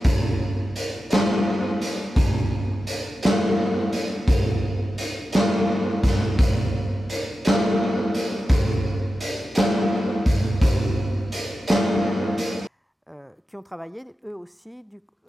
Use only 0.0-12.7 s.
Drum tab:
HH |x-xx-xx-xx-x|x-xx-xx-xx-x|x-xx-xx-xx-x|
SD |---o-----o--|---o-o---o--|---o-----o--|
BD |o-----o-----|o----oo-----|o----oo-----|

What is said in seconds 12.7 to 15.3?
qui ont travaillé eux aussi